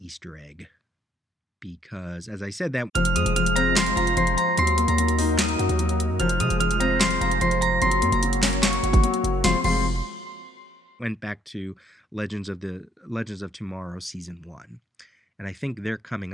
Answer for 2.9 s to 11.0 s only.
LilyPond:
<<
  \new Staff \with { instrumentName = "Harp" } { \time 4/4 \key f \phrygian \tempo 4 = 148 f'''8 ees'''8 f'''8 bes''8 c'''8 bes''8 c'''8 bes''8 | c'''8. bes''4~ bes''16 ees'''2 | f'''8 ees'''8 f'''8 bes''8 c'''8 bes''8 c'''8 bes''8 | c'''8. bes''4~ bes''16 des'''2 |
c'''8 c'''8 r2. | }
  \new Staff \with { instrumentName = "Analog synth pad" } { \time 4/4 \key f \phrygian <aes f' c''>1 | <ges ees' bes'>1 | <aes f' c''>1 | <bes ges' des''>1 |
r1 | }
  \new Staff \with { instrumentName = "Grand piano" } { \clef bass \time 4/4 \key f \phrygian f8 aes8 f8 c'8 f8 f'8 f4 | ges8 bes8 ges8 ees'8 ges8 ges'8 ges4 | f8 aes8 f8 c'8 f8 f'8 f4 | ges8 bes8 ges8 des'8 ges8 ges'8 ges4 |
<f aes c' f'>8 <f aes c' f'>8 r2. | }
  \new Staff \with { instrumentName = "808-style bass" } { \clef bass \time 4/4 \key f \phrygian f,,8 f,16 f,,4.~ f,,16 f,,8 f,,8 r8 | ees,8. ees,4.~ ees,16 ges,16 ees,4 ges,16 | f,,8 c16 f,,4.~ f,,16 f,,8 f,,4 | ges,,8 ges,16 ges,,4.~ ges,,16 ges,,8 r8 ges,,8 |
f,,16 r16 f,,4 r2 r8 | }
  \new DrumStaff \with { instrumentName = "Drums" } \drummode { \time 4/4 hh16 hh16 hh16 hh16 hh16 hh16 hh8 <hc hh sn>16 hh16 hh16 hh16 hh16 hh16 hh8 | hh16 hh16 hh16 hh16 hh16 hh16 hho8 <hc hh sn>16 hh16 hh16 hh16 hh16 hh16 hh8 | hh16 hh16 hh16 hh16 hh16 hh16 hh8 <hc hh sn>16 hh16 hh16 hh16 hh16 hh16 hh8 | hh16 hh16 hh16 hh16 hh16 hh16 <hc hh hho sn>16 hh16 <hc hh sn>16 hh16 hh16 <hh bd>16 hh16 hh16 hh8 |
sn8 cymc8 r4 r4 r4 | }
>>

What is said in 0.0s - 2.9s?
Easter egg because as I said that